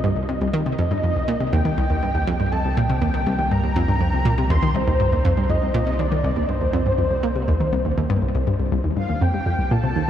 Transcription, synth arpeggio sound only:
0.04 0.10 G2 loud
0.16 0.22 C2 medium
0.29 0.35 C3 medium
0.41 0.47 C2 loud
0.54 0.59 D#3 loud
0.66 0.72 C3 medium
0.78 0.84 F2 medium
0.91 0.94 G2 medium
1.03 1.09 F2 medium
1.16 1.24 C2 medium
1.28 1.32 A#2 loud
1.40 1.49 C3 medium
1.53 1.59 D#2 loud
1.65 1.71 D#3 medium
1.77 1.83 C2 loud
1.90 1.96 D#2 medium
2.03 2.11 G2 medium
2.15 2.21 D#2 medium
2.27 2.33 F2 loud
2.40 2.43 G2 medium
2.52 2.58 F2 medium
2.65 2.73 C2 medium
2.77 2.80 A#2 medium
2.89 2.98 C3 medium
3.02 3.07 D#2 loud
3.14 3.20 D#3 medium
3.26 3.32 C2 loud
3.39 3.45 D#2 medium
3.51 3.60 G2 medium
3.63 3.69 D#2 medium
3.76 3.82 F2 loud
3.88 3.92 G2 medium
4.01 4.06 F2 medium
4.13 4.22 C2 medium
4.25 4.29 A#2 loud
4.38 4.47 C3 medium
4.50 4.56 D#2 loud
4.63 4.68 D#3 medium
4.75 4.81 C2 medium
4.87 4.93 D#2 medium
5.00 5.09 G2 medium
5.12 5.18 D#2 medium
5.25 5.31 F2 loud
5.37 5.41 G2 medium
5.50 5.55 F2 medium
5.62 5.71 C2 medium
5.74 5.78 A#2 loud
5.87 5.96 C3 medium
5.99 6.05 D#2 loud
6.12 6.17 D#3 medium
6.24 6.30 C2 loud
6.36 6.42 D#2 medium
6.49 6.58 G2 medium
6.61 6.67 D#2 medium
6.73 6.79 F2 loud
6.86 6.89 G2 medium
6.98 7.04 F2 medium
7.11 7.20 C2 medium
7.23 7.27 A#2 loud
7.36 7.44 C3 medium
7.48 7.54 D#2 loud
7.60 7.66 D#3 medium
7.73 7.78 C2 loud
7.85 7.91 D#2 medium
7.98 8.01 D#2 loud
8.10 8.19 G2 loud
8.22 8.28 C2 medium
8.35 8.40 C2 loud
8.47 8.56 G2 medium
8.60 8.68 C2 medium
8.72 8.78 C2 loud
8.84 8.90 D#2 medium
8.97 9.05 G2 medium
9.09 9.15 D#2 medium
9.21 9.27 F2 loud
9.34 9.37 G2 medium
9.46 9.52 F2 medium
9.59 9.67 C2 medium
9.71 9.75 A#2 medium
9.83 9.92 C3 medium
9.96 10.02 D#2 loud

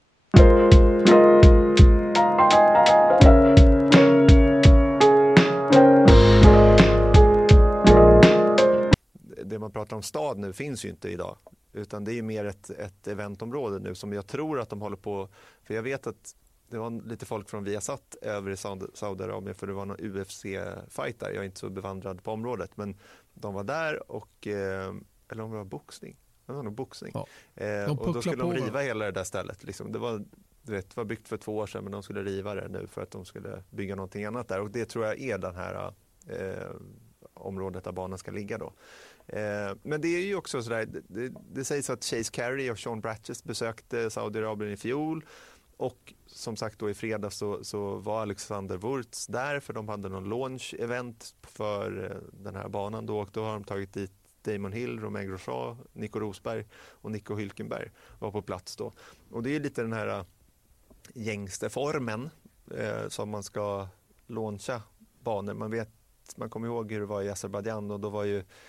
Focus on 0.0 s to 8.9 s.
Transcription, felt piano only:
0.34 0.94 G#3 medium
0.34 0.95 F4 medium
0.34 0.96 A#4 medium
0.39 0.97 C5 medium
1.05 2.14 G#3 medium
1.05 2.15 F4 medium
1.05 2.15 A#4 medium
1.11 2.17 D#5 medium
2.16 2.37 F5 soft
2.16 2.37 A#5 medium
2.38 2.51 G5 medium
2.38 2.50 C6 medium
2.51 2.74 D#5 medium
2.51 2.73 G#5 medium
2.75 2.87 F5 soft
2.75 2.86 A#5 medium
2.87 3.09 D#5 medium
2.87 3.09 G#5 medium
3.10 3.44 C5 soft
3.10 3.43 F5 medium
3.20 3.80 C#3 medium
3.20 3.81 C#4 medium
3.20 3.82 A#4 medium
3.26 3.83 E5 medium
3.91 4.99 C#3 medium
3.91 5.00 C#4 medium
3.91 5.01 A#4 medium
3.96 5.02 C#5 medium
5.70 6.00 C#3 medium
5.70 6.01 C#4 medium
5.70 6.02 A#4 medium
5.76 6.03 G5 medium
6.05 6.36 G#3 medium
6.05 6.37 F4 medium
6.05 6.38 A#4 medium
6.11 6.39 C5 medium
6.41 7.50 G#3 medium
6.41 7.51 F4 medium
6.45 7.52 A#4 medium
6.45 6.54 D5 medium
6.54 7.56 D#5 medium
7.84 8.68 G#3 medium
7.84 8.69 F4 medium
7.89 8.70 A#4 medium
7.89 7.97 D5 medium
7.97 8.75 D#5 medium

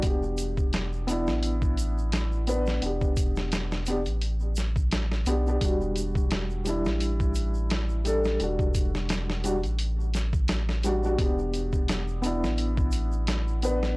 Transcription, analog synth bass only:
0.03 1.29 E1 loud
1.28 2.79 A1 medium
2.83 4.08 E1 loud
4.06 5.26 A1 medium
5.26 5.58 B1 loud
5.61 6.87 E1 medium
6.85 8.37 A1 medium
8.40 9.64 E1 loud
9.63 11.16 A1 medium
11.19 12.45 E1 loud
12.43 13.95 A1 medium

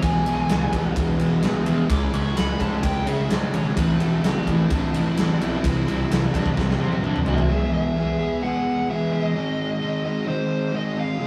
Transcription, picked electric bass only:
0.02 0.18 E1 medium
0.26 0.42 B1 medium
0.49 0.65 C#2 medium
0.73 0.89 E1 medium
0.97 1.12 E1 medium
1.20 1.35 E1 medium
1.43 1.59 E1 medium
1.66 1.82 E2 medium
1.89 2.05 C#2 medium
2.13 2.29 C#2 medium
2.37 2.52 C#2 medium
2.60 2.75 G#2 medium
2.84 2.99 C#2 medium
3.06 3.22 C#3 medium
3.29 3.45 G#2 medium
3.53 3.69 G#1 medium
3.77 3.93 A1 medium
4.00 4.16 E1 medium
4.24 4.39 F#1 medium
4.47 4.63 A1 medium
4.71 4.86 A1 medium
4.94 5.10 A1 loud
5.17 5.33 A1 medium
5.41 5.56 B1 medium
5.64 5.79 C2 medium
5.87 6.02 C2 medium
6.10 6.26 C2 loud
6.34 6.50 G2 medium
6.57 6.73 C2 medium
6.80 6.95 C3 medium
7.03 7.18 G2 loud
7.26 7.42 D2 medium

